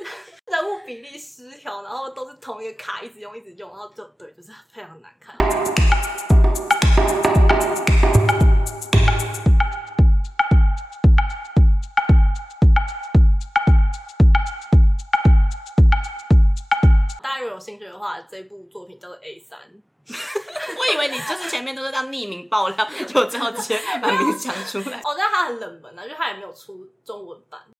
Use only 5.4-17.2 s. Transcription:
5.51 cabasa
5.66 darbuka ka, cabasa
5.77 finger snap, kick, cabasa
5.92 low woodblock
6.03 cabasa
6.18 cabasa
6.30 kick, darbuka tek, cabasa
6.44 darbuka ka
6.55 cabasa
6.71 cabasa, low woodblock
6.82 finger snap, kick, cabasa
6.97 darbuka ka, darbuka tek
7.08 darbuka ka, cabasa
7.23 darbuka tek, cabasa
7.35 kick, cabasa
7.49 darbuka tek, low woodblock
7.61 cabasa
7.76 cabasa
7.87 finger snap, kick, cabasa
8.03 darbuka tek
8.14 darbuka ka, darbuka dum, cabasa
8.29 cabasa, low woodblock
8.41 kick, cabasa
8.67 cabasa
8.82 cabasa
8.93 finger snap, kick, darbuka tek, darbuka dum, cabasa
9.08 low woodblock
9.19 cabasa
9.34 cabasa
9.46 kick, cabasa
9.60 low woodblock
9.72 cabasa
9.87 cabasa
9.98 kick, cabasa
10.25 cabasa
10.39 cabasa, low woodblock
10.51 kick, cabasa
10.77 cabasa
10.92 cabasa
11.04 kick, cabasa
11.18 low woodblock
11.30 cabasa
11.45 cabasa
11.56 kick, cabasa
11.83 cabasa
11.97 cabasa, low woodblock
12.09 kick, cabasa
12.35 cabasa
12.50 cabasa
12.62 kick, cabasa
12.76 low woodblock
12.88 cabasa
13.03 cabasa
13.15 kick, cabasa
13.41 cabasa
13.56 cabasa, low woodblock
13.67 kick, cabasa
13.93 cabasa
14.09 cabasa
14.20 kick, cabasa
14.35 low woodblock
14.46 cabasa
14.61 cabasa
14.73 kick, cabasa
14.99 cabasa
15.13 cabasa, low woodblock
15.25 kick, cabasa
15.51 cabasa
15.66 cabasa
15.78 kick, cabasa
15.92 low woodblock
16.04 cabasa
16.19 cabasa
16.31 kick, cabasa
16.57 cabasa
16.71 cabasa, low woodblock
16.83 kick, cabasa
17.10 cabasa

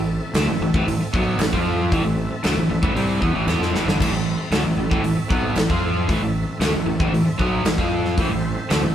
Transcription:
Already playing: A1 A2 E3 C4 A4 E5
0.34 D2 D3 A3, snare, clap, open hi-hat
0.47 A1 A2 E3
0.61 A1 A2 E3
0.74 A1 A2 E3, kick
0.87 A1 A2 E3, open hi-hat
1.00 muted fingered electric bass stroke, muted overdriven electric guitar stroke
1.13 B1 B2 F#3 B3, kick
1.39 A1 A2 E3, snare, clap, open hi-hat
1.53 F2 F3 C4 F4, kick
1.92 A1 A2 E3, kick, open hi-hat
2.05 A1 A2 E3
2.43 D2 D3 A3, snare, clap, open hi-hat
2.57 A1 A2 E3
2.69 A1 A2 E3
2.82 A1 A2 E3, kick
2.95 C2 C3 G3 C4, open hi-hat
3.21 E2 E3 B3, kick
3.33 A1 A2 E3
3.47 E2 E3 B3, snare, clap
3.60 F2 F3 C4, snare
3.73 A1 A2 E3, snare
3.86 G1 G2 D3, snare
4.00 A1 A2 E3 C4 A4 E5, kick, open hi-hat, crash
4.10 A1 A2 E3
4.51 D2 D3 A3, snare, clap, open hi-hat
4.62 A1 A2 E3
4.77 A1 A2 E3
4.91 A1 A2 E3, kick
5.02 A1 A2 E3, open hi-hat
5.16 muted fingered electric bass stroke, muted overdriven electric guitar stroke
5.30 B1 B2 F#3 B3, kick
5.55 A1 A2 E3, snare, clap, open hi-hat
5.69 F2 F3 C4 F4, kick
6.08 A1 A2 E3, kick, open hi-hat
6.20 A1 A2 E3
6.60 D2 D3 A3, snare, clap, open hi-hat
6.73 A1 A2 E3
6.86 A1 A2 E3
6.99 A1 A2 E3, kick
7.12 A1 A2 E3, open hi-hat
7.25 muted fingered electric bass stroke, muted overdriven electric guitar stroke
7.38 B1 B2 F#3 B3, kick
7.65 A1 A2 E3, snare, clap, open hi-hat
7.78 F2 F3 C4 F4, kick
8.05 snare
8.17 A1 A2 E3 C4 A4 C5 E5, kick, open hi-hat
8.31 A1 A2 E3
8.69 D2 D3 A3, snare, clap, open hi-hat
8.83 A1 A2 E3

